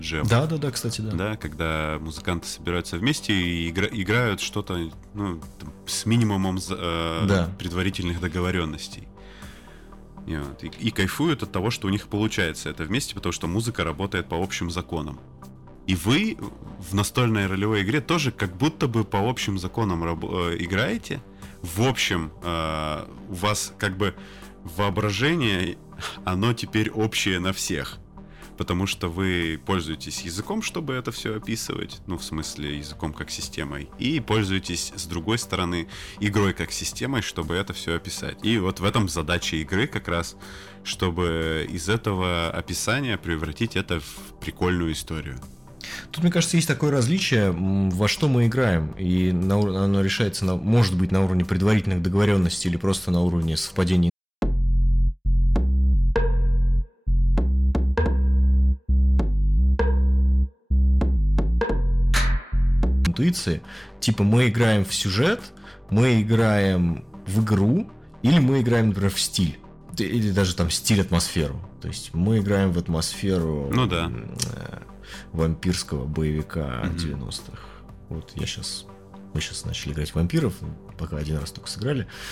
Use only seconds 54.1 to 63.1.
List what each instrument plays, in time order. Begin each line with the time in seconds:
54.42 sub bass F1, kick
55.25 sub bass F1
55.56 sub bass C2, kick
55.93 sub bass F1
56.16 sub bass F1, cross-stick
57.07 sub bass F1
57.38 sub bass C2, kick
57.75 sub bass C2, kick
57.98 sub bass D#2, cross-stick
58.06 sub bass C2, kick
58.89 sub bass C2
59.19 sub bass G1, kick
59.57 sub bass C2
59.79 sub bass C2, cross-stick
60.70 sub bass C2
61.01 sub bass C2, kick
61.16 sub bass G1
61.38 kick
61.47 sub bass A#1
61.61 cross-stick
61.69 sub bass F1, kick
62.15 clap
62.52 sub bass F1
62.83 sub bass C2, kick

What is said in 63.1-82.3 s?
интуиции. Типа мы играем в сюжет, мы играем в игру, или мы играем, например, в стиль. Или даже там стиль, атмосферу. То есть мы играем в атмосферу ну, да. Э, вампирского боевика угу. 90-х. Вот я сейчас мы сейчас начали играть в вампиров, пока один раз только сыграли.